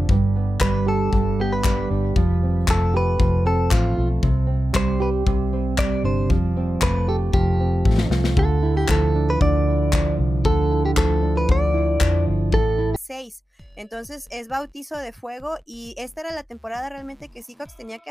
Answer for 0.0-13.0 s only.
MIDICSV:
0, 0, Header, 1, 5, 480
1, 0, Start_track
1, 0, Tempo, 518135
1, 84, Time_signature, 4, 2, 24, 8
1, 12007, End_track
2, 0, Start_track
2, 0, Title_t, "Clean electric guitar"
2, 0, Program_c, 0, 27
2, 569, Note_on_c, 0, 71, 87
2, 789, Note_off_c, 0, 71, 0
2, 819, Note_on_c, 0, 69, 84
2, 1305, Note_off_c, 0, 69, 0
2, 1309, Note_on_c, 0, 67, 81
2, 1413, Note_on_c, 0, 71, 75
2, 1419, Note_off_c, 0, 67, 0
2, 1743, Note_off_c, 0, 71, 0
2, 2507, Note_on_c, 0, 69, 88
2, 2741, Note_off_c, 0, 69, 0
2, 2748, Note_on_c, 0, 71, 96
2, 3208, Note_off_c, 0, 71, 0
2, 3212, Note_on_c, 0, 69, 81
2, 3430, Note_off_c, 0, 69, 0
2, 3444, Note_on_c, 0, 65, 71
2, 3777, Note_off_c, 0, 65, 0
2, 4412, Note_on_c, 0, 72, 94
2, 4645, Note_off_c, 0, 72, 0
2, 4649, Note_on_c, 0, 71, 70
2, 4712, Note_off_c, 0, 71, 0
2, 5362, Note_on_c, 0, 74, 94
2, 5604, Note_off_c, 0, 74, 0
2, 5607, Note_on_c, 0, 72, 70
2, 5827, Note_off_c, 0, 72, 0
2, 6327, Note_on_c, 0, 71, 101
2, 6546, Note_off_c, 0, 71, 0
2, 6566, Note_on_c, 0, 69, 82
2, 6630, Note_off_c, 0, 69, 0
2, 6799, Note_on_c, 0, 67, 72
2, 7482, Note_off_c, 0, 67, 0
2, 7774, Note_on_c, 0, 69, 75
2, 8102, Note_off_c, 0, 69, 0
2, 8125, Note_on_c, 0, 67, 71
2, 8234, Note_off_c, 0, 67, 0
2, 8254, Note_on_c, 0, 69, 81
2, 8616, Note_on_c, 0, 71, 86
2, 8617, Note_off_c, 0, 69, 0
2, 8723, Note_off_c, 0, 71, 0
2, 8726, Note_on_c, 0, 74, 93
2, 9406, Note_off_c, 0, 74, 0
2, 9686, Note_on_c, 0, 69, 77
2, 10053, Note_off_c, 0, 69, 0
2, 10056, Note_on_c, 0, 67, 65
2, 10103, Note_off_c, 0, 67, 0
2, 10170, Note_on_c, 0, 69, 87
2, 10536, Note_off_c, 0, 69, 0
2, 10536, Note_on_c, 0, 71, 73
2, 10652, Note_off_c, 0, 71, 0
2, 10668, Note_on_c, 0, 74, 98
2, 11339, Note_off_c, 0, 74, 0
2, 11616, Note_on_c, 0, 69, 91
2, 11946, Note_off_c, 0, 69, 0
2, 12007, End_track
3, 0, Start_track
3, 0, Title_t, "Nylon-string guitar"
3, 0, Program_c, 1, 24
3, 0, Note_on_c, 1, 50, 62
3, 0, Note_on_c, 1, 53, 60
3, 0, Note_on_c, 1, 60, 49
3, 0, Note_on_c, 1, 62, 51
3, 0, Note_on_c, 1, 69, 65
3, 94, Note_on_c, 1, 43, 74
3, 134, Note_off_c, 1, 53, 0
3, 135, Note_off_c, 1, 69, 0
3, 138, Note_off_c, 1, 60, 0
3, 332, Note_on_c, 1, 59, 52
3, 570, Note_on_c, 1, 55, 63
3, 801, Note_on_c, 1, 67, 62
3, 1035, Note_off_c, 1, 43, 0
3, 1046, Note_on_c, 1, 43, 60
3, 1282, Note_off_c, 1, 59, 0
3, 1293, Note_on_c, 1, 59, 49
3, 1526, Note_off_c, 1, 55, 0
3, 1530, Note_on_c, 1, 55, 61
3, 1769, Note_off_c, 1, 62, 0
3, 1772, Note_on_c, 1, 62, 52
3, 2006, Note_off_c, 1, 50, 0
3, 2010, Note_on_c, 1, 53, 71
3, 2052, Note_off_c, 1, 43, 0
3, 2055, Note_off_c, 1, 59, 0
3, 2055, Note_off_c, 1, 62, 0
3, 2252, Note_on_c, 1, 60, 47
3, 2498, Note_off_c, 1, 55, 0
3, 2502, Note_on_c, 1, 57, 61
3, 2530, Note_off_c, 1, 67, 0
3, 2722, Note_on_c, 1, 67, 70
3, 2941, Note_off_c, 1, 53, 0
3, 2952, Note_on_c, 1, 53, 68
3, 3195, Note_off_c, 1, 60, 0
3, 3198, Note_on_c, 1, 60, 50
3, 3427, Note_off_c, 1, 57, 0
3, 3438, Note_on_c, 1, 57, 57
3, 3676, Note_on_c, 1, 65, 56
3, 3916, Note_on_c, 1, 48, 75
3, 3964, Note_off_c, 1, 53, 0
3, 3966, Note_off_c, 1, 65, 0
3, 3967, Note_off_c, 1, 57, 0
3, 4137, Note_off_c, 1, 60, 0
3, 4141, Note_on_c, 1, 60, 49
3, 4384, Note_on_c, 1, 55, 69
3, 4629, Note_off_c, 1, 67, 0
3, 4633, Note_on_c, 1, 67, 63
3, 4871, Note_off_c, 1, 48, 0
3, 4882, Note_on_c, 1, 48, 73
3, 5119, Note_off_c, 1, 60, 0
3, 5122, Note_on_c, 1, 60, 55
3, 5351, Note_off_c, 1, 55, 0
3, 5354, Note_on_c, 1, 55, 68
3, 5597, Note_on_c, 1, 62, 48
3, 5832, Note_on_c, 1, 53, 76
3, 5886, Note_off_c, 1, 62, 0
3, 5888, Note_off_c, 1, 48, 0
3, 6082, Note_off_c, 1, 60, 0
3, 6086, Note_on_c, 1, 60, 53
3, 6316, Note_off_c, 1, 55, 0
3, 6319, Note_on_c, 1, 57, 69
3, 6347, Note_off_c, 1, 67, 0
3, 6561, Note_on_c, 1, 67, 64
3, 6789, Note_off_c, 1, 53, 0
3, 6793, Note_on_c, 1, 53, 76
3, 7031, Note_off_c, 1, 60, 0
3, 7043, Note_on_c, 1, 60, 54
3, 7275, Note_off_c, 1, 57, 0
3, 7278, Note_on_c, 1, 57, 55
3, 7518, Note_on_c, 1, 65, 56
3, 7743, Note_off_c, 1, 53, 0
3, 7747, Note_on_c, 1, 50, 79
3, 7754, Note_off_c, 1, 67, 0
3, 7758, Note_on_c, 1, 69, 63
3, 7809, Note_off_c, 1, 60, 0
3, 7989, Note_off_c, 1, 65, 0
3, 7992, Note_on_c, 1, 64, 50
3, 8222, Note_off_c, 1, 57, 0
3, 8226, Note_on_c, 1, 53, 64
3, 8479, Note_on_c, 1, 62, 63
3, 8699, Note_off_c, 1, 50, 0
3, 8710, Note_on_c, 1, 50, 77
3, 8963, Note_off_c, 1, 64, 0
3, 8966, Note_on_c, 1, 64, 55
3, 9193, Note_off_c, 1, 53, 0
3, 9208, Note_on_c, 1, 53, 56
3, 9676, Note_off_c, 1, 50, 0
3, 9689, Note_on_c, 1, 50, 78
3, 9692, Note_off_c, 1, 69, 0
3, 9696, Note_on_c, 1, 69, 65
3, 9919, Note_off_c, 1, 64, 0
3, 9923, Note_on_c, 1, 64, 55
3, 10153, Note_off_c, 1, 53, 0
3, 10164, Note_on_c, 1, 53, 61
3, 10390, Note_off_c, 1, 62, 0
3, 10401, Note_on_c, 1, 62, 67
3, 10633, Note_off_c, 1, 50, 0
3, 10644, Note_on_c, 1, 50, 67
3, 10872, Note_off_c, 1, 64, 0
3, 10876, Note_on_c, 1, 64, 64
3, 11106, Note_off_c, 1, 53, 0
3, 11117, Note_on_c, 1, 53, 64
3, 11608, Note_on_c, 1, 45, 88
3, 11611, Note_off_c, 1, 69, 0
3, 11615, Note_on_c, 1, 69, 69
3, 11649, Note_off_c, 1, 53, 0
3, 11651, Note_off_c, 1, 62, 0
3, 11653, Note_off_c, 1, 50, 0
3, 11839, Note_off_c, 1, 64, 0
3, 11842, Note_on_c, 1, 64, 54
3, 12007, Note_off_c, 1, 45, 0
3, 12007, Note_off_c, 1, 64, 0
3, 12007, Note_off_c, 1, 69, 0
3, 12007, End_track
4, 0, Start_track
4, 0, Title_t, "Fingered electric bass"
4, 0, Program_c, 2, 33
4, 86, Note_on_c, 2, 31, 71
4, 527, Note_off_c, 2, 31, 0
4, 568, Note_on_c, 2, 31, 82
4, 1008, Note_off_c, 2, 31, 0
4, 1042, Note_on_c, 2, 31, 88
4, 1726, Note_off_c, 2, 31, 0
4, 1765, Note_on_c, 2, 31, 66
4, 1985, Note_off_c, 2, 31, 0
4, 2002, Note_on_c, 2, 29, 83
4, 2445, Note_off_c, 2, 29, 0
4, 2484, Note_on_c, 2, 29, 85
4, 2925, Note_off_c, 2, 29, 0
4, 2962, Note_on_c, 2, 29, 91
4, 3405, Note_off_c, 2, 29, 0
4, 3443, Note_on_c, 2, 33, 90
4, 3663, Note_off_c, 2, 33, 0
4, 3688, Note_on_c, 2, 35, 76
4, 3905, Note_off_c, 2, 35, 0
4, 3917, Note_on_c, 2, 36, 87
4, 4361, Note_off_c, 2, 36, 0
4, 4398, Note_on_c, 2, 36, 86
4, 4842, Note_off_c, 2, 36, 0
4, 4879, Note_on_c, 2, 36, 92
4, 5563, Note_off_c, 2, 36, 0
4, 5592, Note_on_c, 2, 31, 81
4, 5834, Note_off_c, 2, 31, 0
4, 5834, Note_on_c, 2, 29, 90
4, 6279, Note_off_c, 2, 29, 0
4, 6314, Note_on_c, 2, 29, 80
4, 6759, Note_off_c, 2, 29, 0
4, 6797, Note_on_c, 2, 29, 90
4, 7241, Note_off_c, 2, 29, 0
4, 7277, Note_on_c, 2, 33, 83
4, 7499, Note_off_c, 2, 33, 0
4, 7504, Note_on_c, 2, 36, 84
4, 7732, Note_off_c, 2, 36, 0
4, 7754, Note_on_c, 2, 38, 86
4, 8200, Note_off_c, 2, 38, 0
4, 8230, Note_on_c, 2, 38, 83
4, 8678, Note_off_c, 2, 38, 0
4, 8718, Note_on_c, 2, 38, 87
4, 9403, Note_off_c, 2, 38, 0
4, 9436, Note_on_c, 2, 36, 82
4, 9659, Note_off_c, 2, 36, 0
4, 9680, Note_on_c, 2, 38, 73
4, 10124, Note_off_c, 2, 38, 0
4, 10167, Note_on_c, 2, 38, 85
4, 10608, Note_off_c, 2, 38, 0
4, 10647, Note_on_c, 2, 38, 90
4, 11088, Note_off_c, 2, 38, 0
4, 11130, Note_on_c, 2, 41, 74
4, 11348, Note_off_c, 2, 41, 0
4, 11372, Note_on_c, 2, 31, 84
4, 11589, Note_off_c, 2, 31, 0
4, 11604, Note_on_c, 2, 33, 93
4, 12007, Note_off_c, 2, 33, 0
4, 12007, End_track
5, 0, Start_track
5, 0, Title_t, "Drums"
5, 83, Note_on_c, 9, 36, 114
5, 176, Note_off_c, 9, 36, 0
5, 559, Note_on_c, 9, 39, 100
5, 562, Note_on_c, 9, 36, 92
5, 651, Note_off_c, 9, 39, 0
5, 655, Note_off_c, 9, 36, 0
5, 1043, Note_on_c, 9, 36, 92
5, 1136, Note_off_c, 9, 36, 0
5, 1521, Note_on_c, 9, 39, 102
5, 1524, Note_on_c, 9, 36, 99
5, 1614, Note_off_c, 9, 39, 0
5, 1616, Note_off_c, 9, 36, 0
5, 2001, Note_on_c, 9, 36, 106
5, 2094, Note_off_c, 9, 36, 0
5, 2481, Note_on_c, 9, 36, 97
5, 2481, Note_on_c, 9, 39, 103
5, 2574, Note_off_c, 9, 36, 0
5, 2574, Note_off_c, 9, 39, 0
5, 2961, Note_on_c, 9, 36, 106
5, 3054, Note_off_c, 9, 36, 0
5, 3438, Note_on_c, 9, 39, 103
5, 3440, Note_on_c, 9, 36, 97
5, 3531, Note_off_c, 9, 39, 0
5, 3533, Note_off_c, 9, 36, 0
5, 3917, Note_on_c, 9, 36, 100
5, 4010, Note_off_c, 9, 36, 0
5, 4396, Note_on_c, 9, 39, 91
5, 4398, Note_on_c, 9, 36, 104
5, 4489, Note_off_c, 9, 39, 0
5, 4491, Note_off_c, 9, 36, 0
5, 4878, Note_on_c, 9, 36, 100
5, 4971, Note_off_c, 9, 36, 0
5, 5354, Note_on_c, 9, 39, 104
5, 5358, Note_on_c, 9, 36, 97
5, 5447, Note_off_c, 9, 39, 0
5, 5451, Note_off_c, 9, 36, 0
5, 5836, Note_on_c, 9, 36, 105
5, 5929, Note_off_c, 9, 36, 0
5, 6313, Note_on_c, 9, 39, 103
5, 6315, Note_on_c, 9, 36, 96
5, 6406, Note_off_c, 9, 39, 0
5, 6408, Note_off_c, 9, 36, 0
5, 6795, Note_on_c, 9, 36, 113
5, 6888, Note_off_c, 9, 36, 0
5, 7276, Note_on_c, 9, 36, 100
5, 7368, Note_off_c, 9, 36, 0
5, 7392, Note_on_c, 9, 38, 68
5, 7484, Note_off_c, 9, 38, 0
5, 7515, Note_on_c, 9, 38, 76
5, 7608, Note_off_c, 9, 38, 0
5, 7634, Note_on_c, 9, 38, 75
5, 7726, Note_off_c, 9, 38, 0
5, 7753, Note_on_c, 9, 36, 112
5, 7845, Note_off_c, 9, 36, 0
5, 8228, Note_on_c, 9, 39, 107
5, 8233, Note_on_c, 9, 36, 101
5, 8320, Note_off_c, 9, 39, 0
5, 8326, Note_off_c, 9, 36, 0
5, 8716, Note_on_c, 9, 36, 98
5, 8809, Note_off_c, 9, 36, 0
5, 9196, Note_on_c, 9, 39, 94
5, 9199, Note_on_c, 9, 36, 106
5, 9289, Note_off_c, 9, 39, 0
5, 9292, Note_off_c, 9, 36, 0
5, 9680, Note_on_c, 9, 36, 107
5, 9773, Note_off_c, 9, 36, 0
5, 10161, Note_on_c, 9, 39, 106
5, 10162, Note_on_c, 9, 36, 98
5, 10254, Note_off_c, 9, 36, 0
5, 10254, Note_off_c, 9, 39, 0
5, 10643, Note_on_c, 9, 36, 101
5, 10736, Note_off_c, 9, 36, 0
5, 11122, Note_on_c, 9, 39, 102
5, 11125, Note_on_c, 9, 36, 99
5, 11215, Note_off_c, 9, 39, 0
5, 11217, Note_off_c, 9, 36, 0
5, 11603, Note_on_c, 9, 36, 100
5, 11695, Note_off_c, 9, 36, 0
5, 12007, End_track
0, 0, End_of_file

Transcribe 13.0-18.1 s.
seis. Entonces es bautizo de fuego y esta era la temporada realmente que Seahawks tenía que